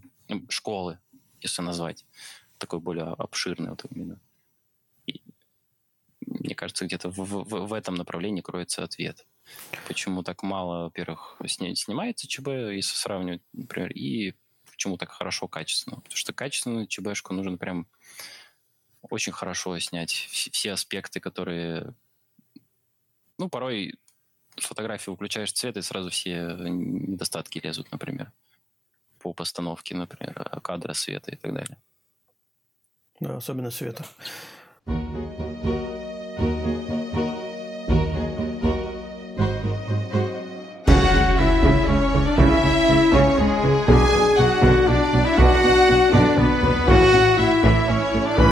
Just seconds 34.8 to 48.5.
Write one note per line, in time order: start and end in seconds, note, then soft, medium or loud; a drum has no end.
34.88 34.96 D#2 soft
34.88 35.12 D#2 soft
34.88 39.35 F#3 soft
34.88 39.35 A#3 soft
34.88 35.12 F#4 soft
34.88 35.12 A#4 soft
34.88 39.35 D#5 soft
34.88 taiko soft
35.14 35.22 D#2 soft
35.14 35.22 F#4 soft
35.14 35.22 G#4 soft
35.39 35.47 D#2 soft
35.39 35.47 F#4 soft
35.39 35.47 A#4 soft
35.63 35.72 D#2 soft
35.63 35.87 F#4 soft
35.63 35.87 A#4 soft
35.63 taiko soft
36.38 36.47 D#2 soft
36.38 36.62 D#2 soft
36.38 36.62 F#4 soft
36.38 36.62 A#4 soft
36.64 36.72 D#2 soft
36.64 36.73 F#4 soft
36.64 36.72 G#4 soft
36.89 36.97 D#2 soft
36.89 36.97 F#4 soft
36.89 36.98 A#4 soft
37.14 37.22 D#2 medium
37.14 37.37 F#4 soft
37.14 37.37 A#4 soft
37.88 38.12 D#2 medium
37.88 37.97 D#2 soft
37.88 38.12 F#4 medium
37.88 38.12 A#4 medium
37.88 taiko soft
38.14 38.22 D#2 soft
38.14 38.22 F#4 soft
38.14 38.23 G#4 soft
38.38 38.47 D#2 soft
38.38 38.46 F#4 soft
38.38 38.47 A#4 soft
38.63 38.72 D#2 medium
38.63 38.87 F#4 soft
38.63 38.87 A#4 medium
38.63 taiko soft
39.38 39.62 G#1 medium
39.38 39.46 G#2 soft
39.38 40.60 F#3 soft
39.38 40.60 C4 soft
39.38 39.62 F#4 soft
39.38 39.62 C5 soft
39.38 40.66 D#5 soft
39.63 39.71 G#2 soft
39.63 39.71 F#4 soft
39.63 39.71 A#4 soft
39.88 39.96 G#2 soft
39.88 39.97 F#4 soft
39.88 39.96 C5 soft
40.12 40.21 G#2 soft
40.12 40.36 F#4 soft
40.12 40.36 C5 soft
40.87 40.97 C#2 loud
40.87 41.06 C#3 medium
40.87 41.12 C#3 medium
40.87 40.96 C#3 medium
40.87 41.05 C#4 medium
40.87 43.84 C#4 medium
40.87 41.35 F#4 medium
40.87 41.40 F#4 loud
40.87 41.34 F#5 loud
40.87 41.35 F#5 loud
40.87 concert bass drum medium
40.87 taiko loud
40.87 crash medium
40.87 impact medium
41.13 41.21 C#2 medium
41.13 41.22 C#3 medium
41.13 41.22 G#3 medium
41.37 41.46 C#2 medium
41.37 41.47 C#3 medium
41.37 41.47 E3 medium
41.37 41.87 E4 medium
41.37 41.89 E4 medium
41.37 41.87 E5 medium
41.63 41.72 C#2 medium
41.63 41.87 C#3 medium
41.63 41.72 C#3 medium
41.63 taiko medium
41.88 41.97 C#2 medium
41.88 41.97 C#3 medium
41.88 41.96 G#3 medium
41.88 42.25 C#4 medium
41.88 42.26 C#4 medium
41.88 42.26 C#5 medium
42.14 42.22 C#2 medium
42.14 42.22 C#3 medium
42.14 42.22 E3 medium
42.25 42.39 D4 medium
42.25 42.39 D5 medium
42.37 42.47 C#2 medium
42.37 42.61 C#3 medium
42.37 42.46 C#3 medium
42.37 42.56 C#3 medium
42.37 42.56 C#4 medium
42.37 43.14 E4 loud
42.37 43.13 E5 medium
42.37 43.13 E5 loud
42.37 taiko loud
42.63 42.72 C#2 medium
42.63 42.71 C#3 medium
42.63 42.71 G#3 medium
42.88 42.97 C#2 medium
42.88 42.96 C#3 medium
42.88 42.97 E3 medium
43.12 43.22 C#2 loud
43.12 43.37 C#3 medium
43.12 43.22 C#3 medium
43.12 43.39 C#4 medium
43.12 43.39 C#4 loud
43.12 43.38 C#5 medium
43.12 taiko medium
43.37 43.47 C#2 medium
43.37 43.46 C#3 medium
43.37 43.89 G#3 medium
43.37 43.47 G#3 medium
43.37 43.89 G#3 loud
43.37 43.89 G#4 medium
43.37 43.88 G#4 medium
43.63 43.72 C#2 medium
43.63 43.72 C#3 medium
43.63 43.71 E3 medium
43.87 43.97 B1 loud
43.87 44.06 B2 medium
43.87 43.96 B2 medium
43.87 44.12 D3 loud
43.87 44.06 D4 medium
43.87 46.85 D4 medium
43.87 44.37 G#4 loud
43.87 44.38 G#4 loud
43.87 44.38 G#5 loud
43.87 44.39 G#5 loud
43.87 taiko loud
44.13 44.22 B1 medium
44.13 44.21 B2 medium
44.13 44.22 B3 medium
44.38 44.47 B1 medium
44.38 44.46 B2 medium
44.38 44.47 F#3 medium
44.38 44.89 F#4 medium
44.38 44.89 F#4 loud
44.38 44.88 F#5 loud
44.38 44.89 F#5 medium
44.62 44.72 B1 loud
44.62 44.70 B2 loud
44.62 44.87 D3 medium
44.62 taiko medium
44.87 44.97 B1 medium
44.87 44.96 B2 medium
44.87 44.97 B3 medium
44.87 45.26 D4 medium
44.87 45.27 D4 loud
44.87 45.25 D5 medium
44.87 45.26 D5 loud
45.13 45.22 B1 medium
45.13 45.21 B2 medium
45.13 45.21 F#3 medium
45.25 45.39 E4 medium
45.25 45.39 E4 loud
45.25 45.38 E5 medium
45.25 45.38 E5 loud
45.37 45.47 B1 loud
45.37 45.46 B2 medium
45.37 45.56 B2 medium
45.37 45.62 D3 medium
45.37 45.56 D4 medium
45.37 46.15 F#4 loud
45.37 46.12 F#4 loud
45.37 46.13 F#5 loud
45.37 46.14 F#5 loud
45.37 taiko loud
45.63 45.72 B1 medium
45.63 45.72 B2 medium
45.63 45.71 B3 medium
45.87 45.97 B1 medium
45.87 45.97 B2 medium
45.87 45.95 F#3 medium
46.13 46.22 B1 loud
46.13 46.22 B2 loud
46.13 46.36 D3 medium
46.13 46.40 D4 medium
46.13 46.39 D4 loud
46.13 46.38 D5 loud
46.13 46.38 D5 medium
46.13 taiko low-mid medium
46.37 46.48 B1 medium
46.37 46.47 B2 medium
46.37 46.45 B3 medium
46.37 46.88 B3 loud
46.37 46.88 B4 loud
46.37 46.89 B4 medium
46.37 taiko mid medium
46.62 46.73 B1 medium
46.62 46.72 B2 medium
46.62 46.70 F#3 medium
46.62 taiko low medium
46.87 46.98 A1 loud
46.87 46.97 A2 medium
46.87 47.05 C#3 medium
46.87 47.12 E3 medium
46.87 47.05 C#4 medium
46.87 48.51 E4 medium
46.87 47.39 F#4 loud
46.87 47.38 F#4 loud
46.87 47.38 F#5 loud
46.87 47.39 F#5 loud
46.87 taiko loud
47.13 47.23 A1 medium
47.13 47.21 A2 medium
47.13 47.21 C#4 medium
47.37 47.47 A1 medium
47.37 47.47 A2 medium
47.37 47.46 A3 medium
47.37 47.72 E4 loud
47.37 47.90 E4 medium
47.37 47.89 E5 loud
47.37 47.89 E5 medium
47.63 47.72 A1 loud
47.63 47.72 A2 loud
47.63 47.87 E3 medium
47.63 taiko medium
47.87 47.97 A1 medium
47.87 47.97 A2 medium
47.87 48.25 C#4 loud
47.87 48.27 C#4 medium
47.87 47.97 C#4 medium
47.87 48.25 C#5 loud
47.87 48.27 C#5 medium
48.14 48.22 A1 medium
48.14 48.22 A2 medium
48.14 48.22 A3 medium
48.25 48.39 D4 medium
48.25 48.40 D4 medium
48.25 48.38 D5 medium
48.25 48.39 D5 medium
48.38 48.47 A1 medium
48.38 48.47 A2 medium
48.38 48.51 C#3 medium
48.38 48.51 E3 medium
48.38 48.51 C#4 medium
48.38 48.51 B4 loud
48.38 48.51 B5 loud
48.38 taiko loud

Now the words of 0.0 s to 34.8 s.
школы, если назвать, такой более обширный вот именно. Мне кажется, где-то в, в, в этом направлении кроется ответ. Почему так мало, во-первых, снимается ЧБ, если сравнивать, например, и почему так хорошо, качественно. Потому что качественную ЧБшку нужно прям очень хорошо снять все аспекты, которые... Ну, порой фотографию выключаешь цвет, и сразу все недостатки лезут, например, по постановке, например, кадра, света и так далее. Да, особенно света.